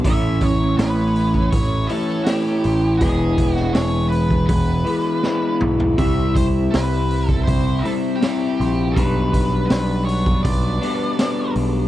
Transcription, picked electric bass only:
0.05 A1
0.78 A1
1.53 A1
2.65 A1
3.01 E1
3.76 E1
4.49 E1
5.62 B1
5.98 C2
6.75 C2
7.47 C2
8.60 A#1
8.97 B1
9.71 B1
10.45 B1
11.56 B1

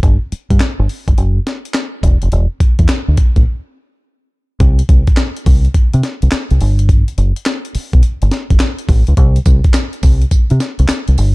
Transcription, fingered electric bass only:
0.03 G1
0.32 muted fingered electric bass stroke
0.51 G2
0.79 G1
1.08 G1
1.18 F#1
2.03 E1
2.22 F1
2.32 E1
2.61 muted fingered electric bass stroke
2.79 E2
3.08 D2
3.36 A1
4.60 C2
4.89 C2
5.47 C2
5.75 muted fingered electric bass stroke
5.94 C3
6.23 C2
6.32 muted fingered electric bass stroke
6.51 C2
6.61 G1
7.18 F#1
7.75 muted fingered electric bass stroke
7.94 B1
8.22 G1
8.51 F#1
8.89 A1
9.08 C#2
9.17 C2
9.46 C2
10.03 C2
10.32 muted fingered electric bass stroke
10.51 C3
10.79 C2
10.90 muted fingered electric bass stroke
11.08 C2
11.18 G1

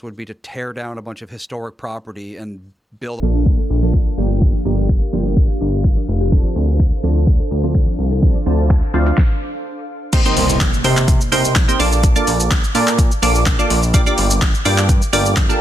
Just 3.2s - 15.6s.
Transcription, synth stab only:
3.22 F3 A#3 D4 A4
3.82 F3 A#3 D4 A4
4.17 F3 A#3 D4 G4
4.65 F3 A#3 D4 G4
5.13 F3 A#3 D4 G4
6.32 F3 C4 D4 A4
7.03 F3 C4 D4 A4
7.63 F3 C4 D4 A4
8.22 F3 C4 D4 A4
8.46 F3 C4 D4 A4
8.94 F3 C4 D4 F4
10.13 A#3 C4 D#4 G4 C5
10.25 A#3 C4 D#4 G4 C5
10.84 A#3 C4 D#4 G4 C5
11.32 A#3 C4 D#4 G4 C5
11.68 A#3 C4 D#4 G4 C5
11.79 A#3 D4 F4 A4 D5
12.16 A#3 D4 F4 A4 D5
12.75 A#3 D4 F4 A4 D5
13.22 A#3 D4 F4 A4 D5
13.59 A#3 D4 F4 A4 D5
13.94 A#3 D4 F4 G4 D5
14.06 A#3 D4 F4 G4 D5
14.65 A#3 D4 F4 G4 D5
15.13 A#3 D4 F4 G4 D5
15.49 A#3 D4 F4 G4 A4

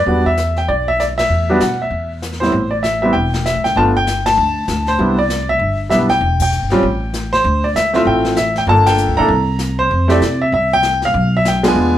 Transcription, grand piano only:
Already playing: D5
0.07 G3 B3 D4 F#4
0.26 E5
0.58 G5
0.69 D5
0.88 E5
1.00 D5
1.18 E5
1.49 G3 B3 D4 F#4
1.61 F#5
1.82 E5
2.40 A2 G3 B3 C4 E4 C5
2.71 D5
2.83 E5
3.02 G3 B3 C4 E4 E5
3.13 G5
3.46 E5
3.64 G5
3.76 A3 B3 D4 F4 A5
3.97 G5
4.26 A5
4.88 C5
4.99 G3 B3 D4 E4
5.19 D5
5.49 E5
5.89 G3 B3 D4 E4 E5
6.10 G5
6.42 G5
6.72 G3 C4 C#4 F4
7.33 C5
7.64 D5
7.76 E5
7.93 A3 C4 E4 F4 E5
8.07 G5
8.37 E5
8.58 G5
8.68 A#3 D4 F4 A4 A5
8.86 G5
9.17 A#3 D4 E4 A4 A#5
9.79 C5
10.08 A3 C4 E4 G4 D5
10.42 E5
10.54 E5
10.73 G5
11.05 F5
11.37 E5
11.48 G5
11.63 G#3 B3 D4 F4
11.68 G#5

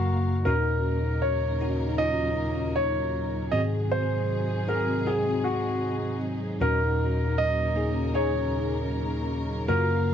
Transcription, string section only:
Already playing: C#3 F#3 A#3 A#4 F5
0.44 C#3 F#3 A#3 D#4 A#4
3.53 C3 G#3 D#4 G#4
6.61 C#3 A#3 A#4
9.68 A#3 F5

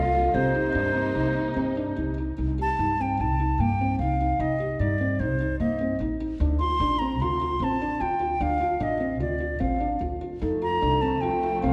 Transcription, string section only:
Already playing: G3 A#3 F4
0.34 C3 A#3 D#4
10.42 F3 A3 C4

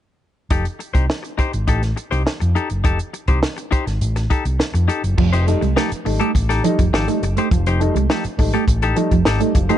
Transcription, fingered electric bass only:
0.51 F1
0.95 C2
1.39 muted fingered electric bass stroke
1.54 G#1
1.68 A1
2.12 C2
2.42 F2
2.71 F#1
2.85 F1
3.28 C2
3.73 muted fingered electric bass stroke
3.87 G#1
4.02 A1
4.45 C2
4.74 F2
5.04 F#1
5.18 F1
5.62 C2
5.92 muted fingered electric bass stroke
6.06 G#1
6.35 A1
6.79 F1
6.93 G#1
7.23 F#1
7.52 F1
7.95 C2
8.25 muted fingered electric bass stroke
8.39 G#1
8.68 A1
9.12 F1
9.26 G#1
9.55 F#1

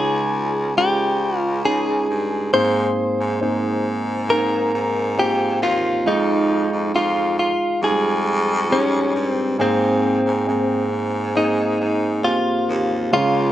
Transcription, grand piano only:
Already playing: C#3 G#3 C#4 D#4 F4
0.76 G#3 C#4 F4
1.64 C#4 D#4 G#4
2.53 G#2 A#3 C4 G#4
3.41 A#3 C4 D#4
4.29 A#3 C4 D#4
5.17 A#3 C4 F4
6.05 G#3 D#4 F4
6.94 G#3 D#4 F4
7.82 G3 D#4 F4
7.88 G#3
8.70 D#4 G4 G#4
9.58 G#2 A#3 C4 G#4
10.47 A#3 C4 G#4
11.35 A#3 C4 G#4
12.23 A#3 C4 G4
13.11 C#3 G#3 C#4 F4

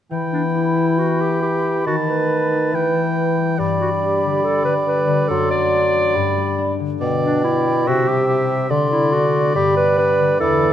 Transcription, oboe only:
0.12 G5
1.87 A5
2.75 G5
3.59 D5
7.00 D5
7.87 E5
8.70 D5
10.41 D5

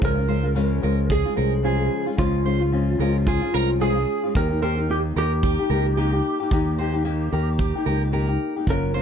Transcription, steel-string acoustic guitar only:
0.28 C5
0.83 A#4
1.10 G#4
1.37 A#4
1.65 G#4
2.45 C5
3.00 A#4
3.27 G#4
3.54 A#4
3.81 G#4
4.62 C5
5.16 A#4
5.43 G4
5.70 A#4
5.97 G4
6.79 C5
7.33 A#4
7.59 G4
7.86 A#4
8.13 A#4
8.94 C5

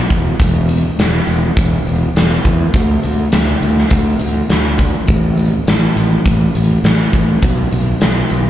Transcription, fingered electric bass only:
0.10 E1
0.40 E1
0.98 E1
1.27 E1
1.57 E1
1.84 E1
2.15 E1
2.45 E2
2.74 D2
3.04 D2
3.33 D2
3.62 D2
3.91 D2
4.21 D2
4.49 D2
5.08 A1
5.67 A1
5.96 A1
6.26 A1
6.55 A1
6.83 A1
7.14 A1
7.43 B1
7.72 B1
8.02 B1
8.31 B1

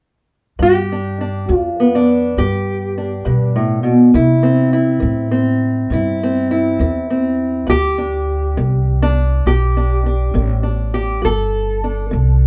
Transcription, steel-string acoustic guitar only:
0.59 G2 G4
0.92 D4
1.21 D4
1.49 D3
1.55 F4
1.80 B3
1.95 D4
2.38 G2 G4
2.98 D4
3.25 G2
3.56 A2
3.83 B2
4.14 C3 E4
4.43 C4
4.73 E4
5.00 E3
5.31 C4
5.92 C3 E4
6.23 C4
6.51 E4
6.81 E3
7.10 C4
7.67 G2 G4
7.98 D4
8.57 D3
9.02 D4
9.47 G2 G4
9.77 D4
10.06 D4
10.35 D3
10.63 D4
10.94 G4
11.22 G2 A4
11.84 D4
12.11 D3

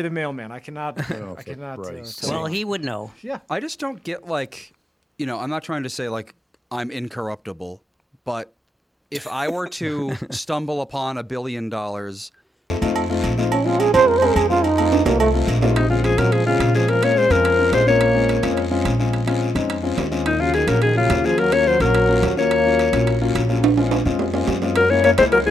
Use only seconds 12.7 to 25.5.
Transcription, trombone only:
Already playing: A3
13.52 C#4
13.65 F4
13.80 G#4
13.94 C5
14.08 A#4
14.18 C5
14.27 A#4
14.36 G#4
14.50 F4
14.64 D#4
15.06 A#3
15.20 A3
15.76 C3
15.89 C#3
16.04 F3
16.18 F#3
16.32 F3
16.47 C#3
16.75 F3
16.89 F3
17.03 A#3
17.18 G#3
17.31 F3
17.73 G#3
17.88 A#3
20.26 A#2
20.41 C#3
20.54 D#3
20.69 F#3
20.83 D#3
20.97 C#3
21.25 F3
21.39 F#3
21.54 A#3
21.68 F#3
21.81 F#3
22.38 A#3
24.76 F#3
24.90 A#3
25.04 A#3
25.18 G#3
25.32 F#3
25.46 E3

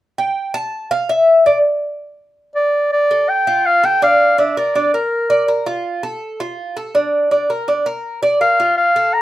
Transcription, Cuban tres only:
0.18 G5
0.54 A5
0.91 F5
1.09 E5
1.46 D5
3.11 A4
3.47 F4
3.83 A4
4.02 D4
4.38 D4
4.57 A#4
4.75 D4
4.94 A#4
5.30 D5
5.48 A#4
5.66 F4
6.03 A4
6.40 F4
6.77 A4
6.95 D4
7.31 D4
7.50 A#4
7.68 D4
7.86 A#4
8.23 D5
8.41 A#4
8.60 F4
8.96 A4

